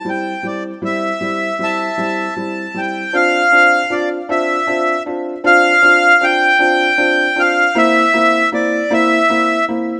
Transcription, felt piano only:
0.05 G3 C4 E4
0.43 G3 C4 E4
0.82 G3 C4 E4
1.21 G3 C4 E4
1.59 G3 C4 E4
1.98 G3 C4 E4
2.36 G3 C4 E4
2.74 G3 C4 E4
3.13 C4 D4 F4
3.52 C4 D4 F4
3.90 C4 D4 F4
4.29 C4 D4 F4
4.67 C4 D4 F4
5.06 C4 D4 F4
5.44 C4 D4 F4
5.82 C4 D4 F4
6.21 C4 D4 F4
6.59 C4 D4 F4
6.98 C4 D4 F4
7.36 C4 D4 F4
7.75 A#3 C4 E4
8.14 A#3 C4 E4
8.52 A#3 C4 E4
8.91 A#3 C4 E4
9.30 A#3 C4 E4
9.69 A#3 C4 E4

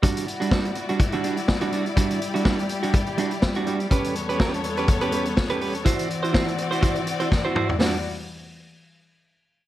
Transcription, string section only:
0.04 G3 E4 F#4 D5
1.98 G4
3.91 E2 B3 A4 C#5
5.86 E3 C4 F#4 D5
7.80 E3 G3 F#4 D5

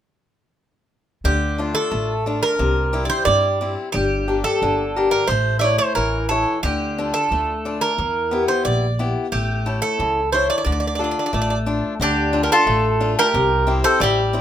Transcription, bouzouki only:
1.25 G4
1.75 A4
2.43 A#4
3.05 D5
3.10 C5
3.25 D5
3.92 G4
4.44 A4
5.11 A#4
5.28 C5
5.59 D5 E5
5.78 C5
5.95 A#4
6.29 A4
6.63 G4
7.14 A4
7.81 A#4
8.48 C5
8.65 D5
9.32 G4
9.82 A4
10.32 C5
10.50 D5
10.58 D5
10.65 D5
10.72 D5
10.80 D5
10.87 D5
10.95 D5
11.04 D5
11.11 D5
11.19 D5
11.26 D5
11.34 D5
11.42 D5
11.50 D5
12.02 G4
12.43 A#4
12.52 A4
13.19 A#4
13.84 C5
14.01 D5

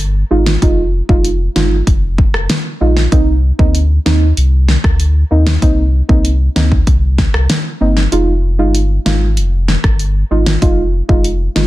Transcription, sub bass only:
Already playing: G1
0.31 G#1
0.62 F1
1.09 F1
1.56 G1
1.87 F1
2.34 F1
2.81 A#1
3.12 C2
3.59 D2
4.06 D#2
4.37 C2
4.84 D2
5.31 D#2
5.62 C2
6.09 C2
6.56 D2
6.87 C2
7.34 C2
7.81 G1
8.12 F1
8.59 G1
9.06 G#1
9.37 F1
9.84 G1
10.31 G#1
10.62 F1
11.09 F1
11.56 G1

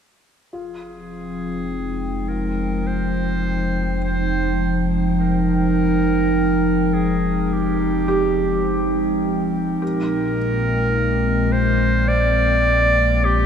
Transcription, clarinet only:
0.53 G#4
2.29 A#4
2.87 C5
4.04 C5
5.20 A#4
6.94 G#4
7.53 G4
9.82 A#4
11.53 C5
12.08 D5
13.25 G4

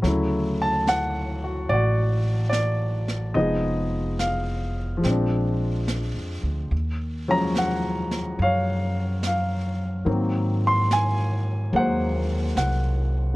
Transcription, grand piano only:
0.02 C#3 F#3 A3
0.06 E4
0.61 A5
0.88 F#5
1.44 F#4
1.69 D5
1.73 F#4
2.50 D5
3.34 F3 G#3 B3 D#4 D#5
3.40 G#4
4.20 F5
4.97 F3 G#3
5.04 C4 D4
7.28 F3 F#3 G#3 C#4 A#5
7.58 F#5
8.42 C#5 F5
9.27 F5
10.05 D#3 F#3 A#3 C4
10.67 C6
10.93 G#5
11.72 F#3 G#3 A#3 F#5
11.78 C5
12.57 F#5

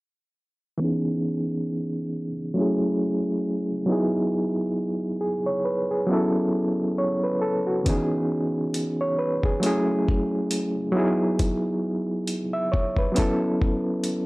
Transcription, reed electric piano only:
0.78 E3 B3 C#4
0.82 D#4 G#4
2.54 F#3 A3 C#4
2.58 E4 G#4
3.86 F#3 B3 D#4
3.91 E4 G#4
5.21 G#4
5.46 C#5
5.65 B4
5.91 G#4
6.07 F#3 B3 C#4
6.11 E4 A4
6.98 C#5
7.24 B4
7.42 A4
7.67 F#4
7.83 D#3 B3 C#4
7.88 E3 D#4 G#4
9.01 C#5
9.19 B4
9.45 G#4
9.60 F#3 A3 C#4
9.65 E4 G#4
10.92 F#3 B3 D#4
10.97 E4 G#4
12.53 E5
12.72 C#5
12.98 B4
13.12 F#3 B3 C#4
13.17 E4 A4

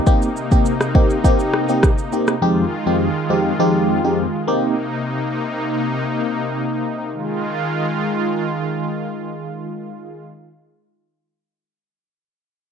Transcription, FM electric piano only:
0.06 A#3 C4 D#4 G4
0.51 A#3 C4 D#4 G4
0.95 A#3 C4 D#4 G4
1.24 A#3 C4 D#4 G4
1.69 A#3 C4 D#4 G4
2.12 A#3 C4 D#4 G4
2.42 F2 G#3 C4 D#4 G4
2.86 F2 G#3 C4 D#4 G4
3.30 F2 G#3 C4 D#4 G4
3.59 F2 G#3 C4 D#4 G4
4.04 F2 G#3 C4 D#4 G4
4.47 A#3 C4 D#4 G4

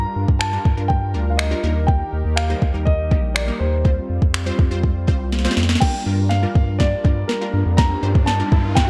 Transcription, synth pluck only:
Already playing: G3 D4 F4 A#4
0.53 G3 D4 F4 A#4
0.77 G3 D4 F4 A#4
1.14 G3 D4 F4 A#4
1.51 G3 D4 F4 A#4
1.63 G3 A#3 D#4 A#4
2.50 G3 A#3 D#4 C5
2.74 G3 A#3 D#4 A#4
3.11 G3 A#3 D#4 G4
3.48 G3 A#3 D#4 A#4
3.85 G3 C4 F4 C5
4.46 G3 C4 F4 C5
4.71 G3 C4 F4 C5
5.07 G3 C4 F4 C5
5.44 G3 C4 F4 C5
5.81 G3 D4 F4 A#4
6.06 G3 D4 F4 A#4
6.43 G3 D4 F4 A#4
6.80 G3 D4 F4 G4
7.04 G3 D4 F4 A#4
7.41 G3 D4 F4 A#4
7.78 G3 D4 F4 A#4
8.03 G3 D4 F4 C5
8.39 G3 D4 F4 A#4
8.76 G3 D4 F4 A#4

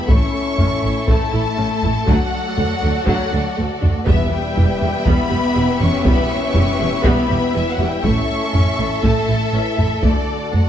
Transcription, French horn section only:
0.10 C#4
1.09 A3
2.08 F#3
3.09 F#3
4.07 E3
4.32 G3
5.07 B3
5.81 C#4
6.08 B3
6.32 C#4
7.06 B3
7.54 E3
7.70 F#3
7.88 G3
8.04 C#4
9.05 A3
9.54 E3
10.04 D3
10.53 F#3

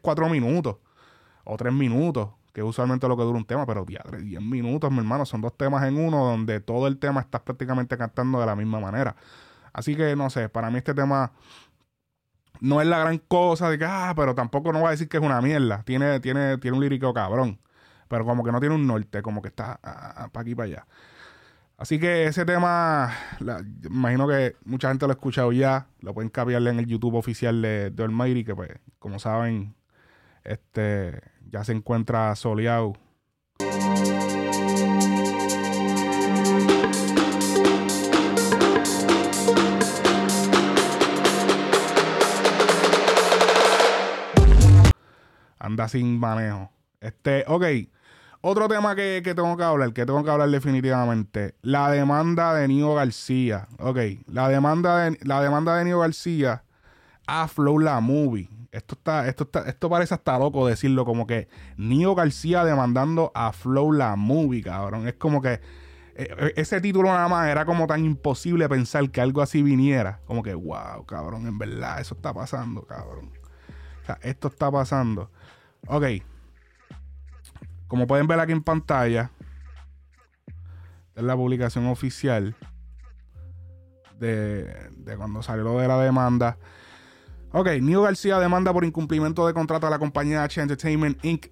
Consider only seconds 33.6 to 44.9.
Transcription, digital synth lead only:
36.69 G4
37.56 G4
37.65 G4
38.37 A#4
38.52 A#4
38.61 G4
39.48 A#4
39.57 A#4
44.37 G4

